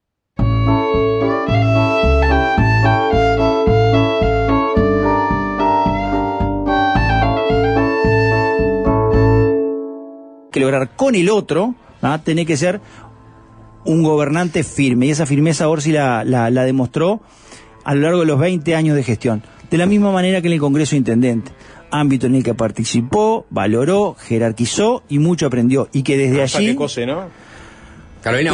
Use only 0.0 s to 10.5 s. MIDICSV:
0, 0, Header, 1, 4, 480
1, 0, Start_track
1, 0, Tempo, 545951
1, 338, Time_signature, 4, 2, 24, 8
1, 9242, End_track
2, 0, Start_track
2, 0, Title_t, "Violin"
2, 0, Program_c, 0, 40
2, 344, Note_on_c, 0, 73, 70
2, 1061, Note_on_c, 0, 74, 70
2, 1074, Note_off_c, 0, 73, 0
2, 1298, Note_off_c, 0, 74, 0
2, 1303, Note_on_c, 0, 76, 91
2, 1360, Note_on_c, 0, 77, 79
2, 1373, Note_off_c, 0, 76, 0
2, 1428, Note_on_c, 0, 76, 98
2, 1441, Note_off_c, 0, 77, 0
2, 1955, Note_on_c, 0, 81, 78
2, 1968, Note_off_c, 0, 76, 0
2, 2034, Note_on_c, 0, 79, 82
2, 2047, Note_off_c, 0, 81, 0
2, 2270, Note_off_c, 0, 79, 0
2, 2284, Note_on_c, 0, 81, 88
2, 2508, Note_on_c, 0, 79, 88
2, 2522, Note_off_c, 0, 81, 0
2, 2745, Note_off_c, 0, 79, 0
2, 2751, Note_on_c, 0, 77, 97
2, 2973, Note_off_c, 0, 77, 0
2, 2987, Note_on_c, 0, 76, 76
2, 3212, Note_off_c, 0, 76, 0
2, 3242, Note_on_c, 0, 77, 82
2, 3465, Note_on_c, 0, 76, 75
2, 3478, Note_off_c, 0, 77, 0
2, 3713, Note_on_c, 0, 77, 79
2, 3727, Note_off_c, 0, 76, 0
2, 3951, Note_on_c, 0, 73, 75
2, 3964, Note_off_c, 0, 77, 0
2, 4184, Note_off_c, 0, 73, 0
2, 4190, Note_on_c, 0, 74, 74
2, 4923, Note_on_c, 0, 76, 63
2, 4936, Note_off_c, 0, 74, 0
2, 5164, Note_on_c, 0, 77, 73
2, 5178, Note_off_c, 0, 76, 0
2, 5641, Note_off_c, 0, 77, 0
2, 5877, Note_on_c, 0, 79, 87
2, 6120, Note_on_c, 0, 81, 94
2, 6133, Note_off_c, 0, 79, 0
2, 6236, Note_on_c, 0, 79, 85
2, 6249, Note_off_c, 0, 81, 0
2, 6352, Note_on_c, 0, 77, 89
2, 6365, Note_off_c, 0, 79, 0
2, 6478, Note_on_c, 0, 76, 79
2, 6491, Note_off_c, 0, 77, 0
2, 6590, Note_on_c, 0, 77, 82
2, 6603, Note_off_c, 0, 76, 0
2, 6712, Note_on_c, 0, 79, 76
2, 6725, Note_off_c, 0, 77, 0
2, 6832, Note_on_c, 0, 81, 90
2, 6845, Note_off_c, 0, 79, 0
2, 7790, Note_off_c, 0, 81, 0
2, 8016, Note_on_c, 0, 81, 68
2, 8245, Note_off_c, 0, 81, 0
2, 9242, End_track
3, 0, Start_track
3, 0, Title_t, "Hammered dulcimer"
3, 0, Program_c, 1, 15
3, 579, Note_on_c, 1, 61, 65
3, 582, Note_on_c, 1, 64, 59
3, 595, Note_on_c, 1, 69, 76
3, 699, Note_off_c, 1, 61, 0
3, 700, Note_off_c, 1, 64, 0
3, 707, Note_off_c, 1, 69, 0
3, 1058, Note_on_c, 1, 61, 66
3, 1062, Note_on_c, 1, 64, 55
3, 1071, Note_on_c, 1, 67, 65
3, 1180, Note_off_c, 1, 61, 0
3, 1181, Note_off_c, 1, 64, 0
3, 1186, Note_off_c, 1, 67, 0
3, 1538, Note_on_c, 1, 61, 52
3, 1543, Note_on_c, 1, 64, 57
3, 1552, Note_on_c, 1, 69, 63
3, 1660, Note_off_c, 1, 61, 0
3, 1663, Note_off_c, 1, 64, 0
3, 1667, Note_off_c, 1, 69, 0
3, 2010, Note_on_c, 1, 61, 55
3, 2018, Note_on_c, 1, 64, 53
3, 2027, Note_on_c, 1, 67, 70
3, 2137, Note_off_c, 1, 61, 0
3, 2142, Note_off_c, 1, 64, 0
3, 2146, Note_off_c, 1, 67, 0
3, 2485, Note_on_c, 1, 61, 72
3, 2494, Note_on_c, 1, 64, 62
3, 2500, Note_on_c, 1, 69, 72
3, 2616, Note_off_c, 1, 61, 0
3, 2620, Note_off_c, 1, 64, 0
3, 2623, Note_off_c, 1, 69, 0
3, 2965, Note_on_c, 1, 61, 60
3, 2977, Note_on_c, 1, 64, 65
3, 2982, Note_on_c, 1, 69, 72
3, 3097, Note_off_c, 1, 61, 0
3, 3103, Note_off_c, 1, 64, 0
3, 3105, Note_off_c, 1, 69, 0
3, 3452, Note_on_c, 1, 61, 65
3, 3456, Note_on_c, 1, 64, 55
3, 3464, Note_on_c, 1, 69, 52
3, 3582, Note_off_c, 1, 61, 0
3, 3584, Note_off_c, 1, 64, 0
3, 3588, Note_off_c, 1, 69, 0
3, 3938, Note_on_c, 1, 61, 72
3, 3943, Note_on_c, 1, 64, 55
3, 3947, Note_on_c, 1, 69, 71
3, 4066, Note_off_c, 1, 61, 0
3, 4068, Note_off_c, 1, 64, 0
3, 4070, Note_off_c, 1, 69, 0
3, 4418, Note_on_c, 1, 62, 71
3, 4422, Note_on_c, 1, 67, 58
3, 4434, Note_on_c, 1, 70, 72
3, 4546, Note_off_c, 1, 62, 0
3, 4548, Note_off_c, 1, 67, 0
3, 4554, Note_off_c, 1, 70, 0
3, 4907, Note_on_c, 1, 62, 73
3, 4913, Note_on_c, 1, 67, 68
3, 4920, Note_on_c, 1, 70, 82
3, 5031, Note_off_c, 1, 62, 0
3, 5034, Note_off_c, 1, 67, 0
3, 5038, Note_off_c, 1, 70, 0
3, 5383, Note_on_c, 1, 62, 59
3, 5384, Note_on_c, 1, 67, 59
3, 5389, Note_on_c, 1, 70, 61
3, 5510, Note_off_c, 1, 62, 0
3, 5510, Note_off_c, 1, 67, 0
3, 5513, Note_off_c, 1, 70, 0
3, 5855, Note_on_c, 1, 62, 65
3, 5868, Note_on_c, 1, 67, 61
3, 5872, Note_on_c, 1, 73, 72
3, 5986, Note_off_c, 1, 62, 0
3, 5992, Note_off_c, 1, 67, 0
3, 5994, Note_off_c, 1, 73, 0
3, 6338, Note_on_c, 1, 61, 70
3, 6341, Note_on_c, 1, 64, 63
3, 6346, Note_on_c, 1, 69, 71
3, 6467, Note_off_c, 1, 61, 0
3, 6468, Note_off_c, 1, 64, 0
3, 6471, Note_off_c, 1, 69, 0
3, 6815, Note_on_c, 1, 61, 69
3, 6819, Note_on_c, 1, 64, 63
3, 6828, Note_on_c, 1, 69, 74
3, 6944, Note_off_c, 1, 61, 0
3, 6947, Note_off_c, 1, 64, 0
3, 6951, Note_off_c, 1, 69, 0
3, 7303, Note_on_c, 1, 61, 54
3, 7309, Note_on_c, 1, 64, 54
3, 7315, Note_on_c, 1, 69, 62
3, 7428, Note_off_c, 1, 61, 0
3, 7431, Note_off_c, 1, 64, 0
3, 7433, Note_off_c, 1, 69, 0
3, 7776, Note_on_c, 1, 61, 78
3, 7790, Note_on_c, 1, 69, 81
3, 7791, Note_on_c, 1, 64, 64
3, 7903, Note_off_c, 1, 61, 0
3, 7910, Note_off_c, 1, 69, 0
3, 7911, Note_off_c, 1, 64, 0
3, 8031, Note_on_c, 1, 69, 67
3, 8033, Note_on_c, 1, 61, 57
3, 8035, Note_on_c, 1, 64, 56
3, 8252, Note_off_c, 1, 69, 0
3, 8254, Note_off_c, 1, 61, 0
3, 8254, Note_off_c, 1, 64, 0
3, 9242, End_track
4, 0, Start_track
4, 0, Title_t, "Upright bass"
4, 0, Program_c, 2, 32
4, 339, Note_on_c, 2, 33, 94
4, 627, Note_off_c, 2, 33, 0
4, 825, Note_on_c, 2, 33, 63
4, 1112, Note_off_c, 2, 33, 0
4, 1306, Note_on_c, 2, 33, 85
4, 1593, Note_off_c, 2, 33, 0
4, 1788, Note_on_c, 2, 37, 77
4, 2076, Note_off_c, 2, 37, 0
4, 2266, Note_on_c, 2, 33, 99
4, 2555, Note_off_c, 2, 33, 0
4, 2749, Note_on_c, 2, 33, 70
4, 3038, Note_off_c, 2, 33, 0
4, 3228, Note_on_c, 2, 33, 93
4, 3518, Note_off_c, 2, 33, 0
4, 3706, Note_on_c, 2, 33, 77
4, 3996, Note_off_c, 2, 33, 0
4, 4191, Note_on_c, 2, 31, 104
4, 4480, Note_off_c, 2, 31, 0
4, 4665, Note_on_c, 2, 31, 80
4, 4957, Note_off_c, 2, 31, 0
4, 5153, Note_on_c, 2, 31, 90
4, 5442, Note_off_c, 2, 31, 0
4, 5630, Note_on_c, 2, 31, 86
4, 5920, Note_off_c, 2, 31, 0
4, 6112, Note_on_c, 2, 33, 107
4, 6401, Note_off_c, 2, 33, 0
4, 6592, Note_on_c, 2, 33, 75
4, 6880, Note_off_c, 2, 33, 0
4, 7072, Note_on_c, 2, 33, 82
4, 7360, Note_off_c, 2, 33, 0
4, 7553, Note_on_c, 2, 31, 68
4, 7768, Note_off_c, 2, 31, 0
4, 7792, Note_on_c, 2, 33, 74
4, 8006, Note_off_c, 2, 33, 0
4, 8027, Note_on_c, 2, 33, 89
4, 8250, Note_off_c, 2, 33, 0
4, 9242, End_track
0, 0, End_of_file